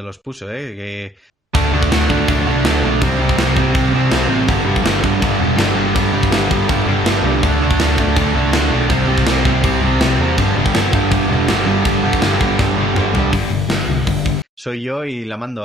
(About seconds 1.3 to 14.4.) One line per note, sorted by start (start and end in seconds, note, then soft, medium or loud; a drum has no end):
1.54 1.71 D2 medium
1.54 1.72 D3 medium
1.54 1.72 A3 medium
1.54 1.73 D4 loud
1.54 kick loud
1.54 crash medium
1.71 1.88 D2 medium
1.71 1.91 D3 medium
1.71 1.91 A3 medium
1.71 1.91 D4 medium
1.83 kick medium
1.92 2.07 D2 medium
1.92 2.09 D3 loud
1.92 2.10 A3 loud
1.92 2.10 D4 medium
1.92 snare loud
1.92 crash medium
2.10 2.25 D2 medium
2.10 2.28 D3 medium
2.10 2.28 A3 medium
2.10 2.29 D4 medium
2.10 kick medium
2.28 2.44 D2 loud
2.28 2.46 D3 medium
2.28 2.46 A3 medium
2.28 2.47 D4 loud
2.28 kick loud
2.28 crash medium
2.47 2.62 C2 medium
2.47 2.64 D3 medium
2.47 2.65 A3 loud
2.47 2.65 D4 medium
2.64 2.80 D2 medium
2.64 2.83 D3 medium
2.64 2.83 A3 medium
2.64 2.83 D4 medium
2.64 snare loud
2.64 crash medium
2.82 2.98 B1 medium
2.82 3.01 D3 medium
2.82 3.01 A3 loud
2.82 3.01 D4 medium
3.01 3.17 C2 loud
3.01 3.18 C3 medium
3.01 3.19 G3 loud
3.01 3.19 C4 loud
3.01 kick loud
3.01 crash medium
3.19 3.36 C2 medium
3.19 3.36 C3 medium
3.19 3.37 G3 medium
3.19 3.37 C4 medium
3.29 kick medium
3.37 3.54 C2 medium
3.37 3.55 C3 medium
3.37 3.56 G3 loud
3.37 3.56 C4 loud
3.37 snare loud
3.37 crash medium
3.56 3.72 C2 medium
3.56 3.72 C3 medium
3.56 3.73 G3 loud
3.56 3.73 C4 medium
3.56 kick medium
3.73 3.91 C2 medium
3.73 3.91 C3 medium
3.73 3.93 G3 loud
3.73 3.92 C4 medium
3.73 kick loud
3.73 crash medium
3.92 4.09 C2 medium
3.92 4.10 C3 medium
3.92 4.11 G3 medium
3.92 4.11 C4 loud
4.11 4.27 C2 medium
4.11 4.27 C3 medium
4.11 4.29 G3 medium
4.11 4.28 C4 medium
4.11 snare loud
4.11 crash medium
4.28 4.45 A1 medium
4.28 4.47 C3 medium
4.28 4.47 G3 medium
4.28 4.47 C4 loud
4.46 4.64 G1 loud
4.46 4.64 G2 medium
4.46 4.64 D3 loud
4.46 4.65 G3 loud
4.46 kick loud
4.46 crash medium
4.64 4.82 G1 medium
4.64 4.82 G2 medium
4.64 4.82 D3 medium
4.64 4.83 G3 medium
4.76 kick medium
4.82 5.00 G1 medium
4.82 5.01 G2 medium
4.82 5.00 D3 loud
4.82 5.02 G3 loud
4.82 snare loud
4.82 crash medium
5.01 5.19 G1 medium
5.01 5.19 G2 medium
5.01 5.19 D3 medium
5.01 5.20 G3 loud
5.01 kick medium
5.20 5.37 G1 loud
5.20 5.37 G2 loud
5.20 5.37 D3 loud
5.20 5.38 G3 loud
5.20 kick loud
5.20 crash medium
5.38 5.55 E1 medium
5.38 5.55 G2 medium
5.38 5.55 D3 medium
5.38 5.55 G3 loud
5.56 5.74 G1 medium
5.56 5.73 G2 medium
5.56 5.74 D3 medium
5.56 5.74 G3 medium
5.56 snare loud
5.56 crash medium
5.60 5.77 D3 medium
5.60 5.78 G3 medium
5.75 5.92 G1 medium
5.75 5.93 G2 medium
5.75 5.94 D3 medium
5.75 5.94 G3 medium
5.94 6.11 G1 loud
5.94 6.11 G2 loud
5.94 6.12 D3 loud
5.94 6.12 G3 loud
5.94 kick loud
5.94 crash medium
6.12 6.29 G1 medium
6.12 6.30 G2 medium
6.12 6.30 D3 medium
6.12 6.30 G3 loud
6.23 kick medium
6.31 6.47 G1 medium
6.31 6.48 G2 loud
6.31 6.49 D3 loud
6.31 6.50 G3 loud
6.31 snare loud
6.31 crash medium
6.49 6.66 G1 medium
6.49 6.67 G2 medium
6.49 6.67 D3 medium
6.49 6.67 G3 loud
6.49 kick medium
6.68 6.84 G1 medium
6.68 6.85 G2 loud
6.68 6.85 D3 loud
6.68 6.86 G3 loud
6.68 kick loud
6.68 crash medium
6.86 7.02 G1 medium
6.86 7.04 G2 medium
6.86 7.05 D3 medium
6.86 7.05 G3 medium
7.05 7.21 G1 medium
7.05 7.23 G2 medium
7.05 7.24 D3 medium
7.05 7.24 G3 medium
7.05 snare loud
7.05 crash medium
7.23 7.39 C2 medium
7.23 7.41 G2 medium
7.23 7.41 D3 medium
7.23 7.42 G3 medium
7.43 7.59 D2 medium
7.43 7.60 D3 medium
7.43 7.60 A3 loud
7.43 7.61 D4 loud
7.43 kick loud
7.43 crash medium
7.59 7.76 D2 medium
7.59 7.78 D3 medium
7.59 7.79 A3 medium
7.59 7.79 D4 medium
7.71 kick medium
7.80 7.95 D2 loud
7.80 7.98 D3 medium
7.80 7.98 A3 loud
7.80 7.99 D4 loud
7.80 snare loud
7.80 crash medium
7.97 8.13 D2 medium
7.97 8.15 D3 medium
7.97 8.16 A3 medium
7.97 8.16 D4 medium
7.97 kick medium
8.16 8.32 D2 medium
8.16 8.35 D3 medium
8.16 8.35 A3 medium
8.16 8.35 D4 medium
8.16 kick loud
8.16 crash medium
8.34 8.50 C2 medium
8.34 8.52 D3 medium
8.34 8.52 A3 medium
8.34 8.53 D4 medium
8.52 8.68 D2 medium
8.52 8.71 D3 medium
8.52 8.71 A3 medium
8.52 8.71 D4 medium
8.52 snare loud
8.52 crash medium
8.70 8.86 B1 medium
8.70 8.89 D3 medium
8.70 8.89 A3 medium
8.70 8.89 D4 medium
8.89 9.05 C2 medium
8.89 9.08 C3 medium
8.89 9.09 G3 loud
8.89 9.09 C4 loud
8.89 kick loud
8.89 crash medium
9.06 9.22 C2 medium
9.06 9.26 C3 medium
9.10 9.27 G3 medium
9.10 9.27 C4 loud
9.18 kick medium
9.25 9.42 C2 medium
9.25 9.43 C3 loud
9.25 9.46 G3 loud
9.25 9.45 C4 loud
9.25 snare loud
9.25 crash medium
9.45 9.61 C2 loud
9.45 9.62 C3 medium
9.45 9.63 G3 medium
9.45 9.63 C4 loud
9.45 kick medium
9.63 9.79 C2 medium
9.63 9.80 C3 loud
9.63 9.81 G3 loud
9.63 9.81 C4 loud
9.63 kick loud
9.63 crash medium
9.81 9.97 C2 medium
9.81 9.99 C3 medium
9.81 10.00 G3 medium
9.81 10.00 C4 loud
10.00 10.16 C2 medium
10.00 10.18 C3 medium
10.00 10.19 G3 medium
10.00 10.19 C4 medium
10.00 snare loud
10.00 crash medium
10.19 10.35 E2 medium
10.19 10.36 C3 medium
10.19 10.38 G3 medium
10.19 10.37 C4 loud
10.37 10.53 G1 loud
10.37 10.56 G2 medium
10.37 10.56 D3 loud
10.37 10.57 G3 loud
10.37 kick loud
10.37 crash medium
10.56 10.72 G1 medium
10.56 10.75 G2 medium
10.56 10.75 D3 medium
10.56 10.76 G3 loud
10.66 kick medium
10.75 10.91 G1 medium
10.75 10.93 G2 medium
10.75 10.93 D3 loud
10.75 10.94 G3 loud
10.75 snare loud
10.75 crash medium
10.93 11.09 G1 medium
10.93 11.11 G2 medium
10.93 11.11 D3 loud
10.93 11.12 G3 medium
10.93 kick medium
11.11 11.27 G1 loud
11.11 11.29 G2 medium
11.11 11.29 D3 loud
11.11 11.31 G3 loud
11.11 kick loud
11.11 crash medium
11.30 11.46 E1 medium
11.30 11.47 G2 medium
11.30 11.47 D3 loud
11.30 11.48 G3 loud
11.47 11.64 G1 medium
11.47 11.65 G2 medium
11.47 11.65 D3 medium
11.47 11.66 G3 medium
11.47 snare loud
11.47 crash medium
11.65 11.82 G1 medium
11.65 11.83 G2 medium
11.65 11.83 D3 medium
11.65 11.84 G3 medium
11.84 12.00 G1 loud
11.84 12.01 G2 loud
11.84 12.02 D3 medium
11.84 12.02 G3 loud
11.84 kick loud
11.84 crash medium
12.02 12.19 G1 medium
12.02 12.20 G2 medium
12.02 12.21 D3 medium
12.02 12.21 G3 medium
12.13 kick medium
12.21 12.38 G1 medium
12.21 12.40 G2 loud
12.21 12.41 D3 loud
12.21 12.41 G3 loud
12.21 snare loud
12.21 crash medium
12.40 12.56 G1 medium
12.40 12.58 G2 medium
12.40 12.58 D3 medium
12.40 12.59 G3 loud
12.40 kick medium
12.59 12.75 G1 medium
12.59 12.76 G2 loud
12.59 12.76 D3 loud
12.59 12.77 G3 loud
12.59 kick loud
12.59 snare medium
12.77 12.93 G1 medium
12.77 12.95 G2 medium
12.77 12.95 D3 medium
12.77 12.96 G3 medium
12.95 13.11 G1 medium
12.95 13.13 G2 medium
12.95 13.13 D3 medium
12.95 13.13 G3 medium
12.95 mid tom medium
13.14 13.30 C2 medium
13.14 13.31 G2 medium
13.14 13.31 D3 medium
13.14 13.31 G3 medium
13.14 floor tom medium
13.32 13.45 G1 medium
13.32 13.49 G2 medium
13.32 13.49 D3 medium
13.32 13.50 G3 medium
13.32 kick loud
13.32 open hi-hat soft
13.50 13.63 G1 medium
13.50 13.67 G2 medium
13.50 13.67 D3 medium
13.67 13.81 G1 medium
13.67 13.86 G2 medium
13.67 13.86 D3 medium
13.67 snare loud
13.67 open hi-hat soft
13.87 14.00 C2 medium
13.87 14.05 G2 medium
13.87 14.05 D3 medium
14.07 14.32 G1 medium
14.07 14.23 G2 medium
14.07 14.23 D3 medium
14.07 kick loud
14.07 open hi-hat medium
14.25 14.42 G2 medium
14.25 14.42 D3 medium
14.25 kick medium